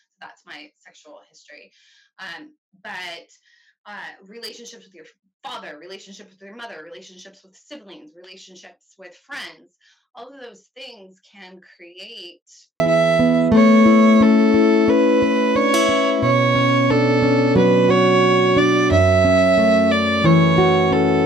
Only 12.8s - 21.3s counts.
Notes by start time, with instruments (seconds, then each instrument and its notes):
Already playing: steel-string acoustic guitar E3 B3 G#4
12.86 steel-string acoustic guitar E4, violin E5
13.19 steel-string acoustic guitar B3
13.52 steel-string acoustic guitar A3, violin C#5
13.86 steel-string acoustic guitar E4
14.20 steel-string acoustic guitar C#4, violin A4
14.54 steel-string acoustic guitar E4
14.88 steel-string acoustic guitar C#4, violin B4
15.22 steel-string acoustic guitar B4
15.55 steel-string acoustic guitar D4, violin C#5
15.74 steel-string acoustic guitar E4
15.89 steel-string acoustic guitar C#4
16.22 steel-string acoustic guitar B2, violin C#5
16.55 steel-string acoustic guitar C#4
16.90 steel-string acoustic guitar D4, violin A4
17.22 steel-string acoustic guitar C#4
17.55 steel-string acoustic guitar F#3, violin B4
17.89 steel-string acoustic guitar F#4, violin C#5
18.56 steel-string acoustic guitar D4, violin D5
18.91 steel-string acoustic guitar F#2, violin E5
19.25 steel-string acoustic guitar C#4
19.57 steel-string acoustic guitar A3
19.92 violin D5
20.24 steel-string acoustic guitar E3, violin C#5
20.58 steel-string acoustic guitar F#4
20.92 steel-string acoustic guitar C#4, violin A4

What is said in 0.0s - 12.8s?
that's my sexual history. Um, but uh, relationships with your father relationships with your mother relationships with siblings relationships with friends all of those things can create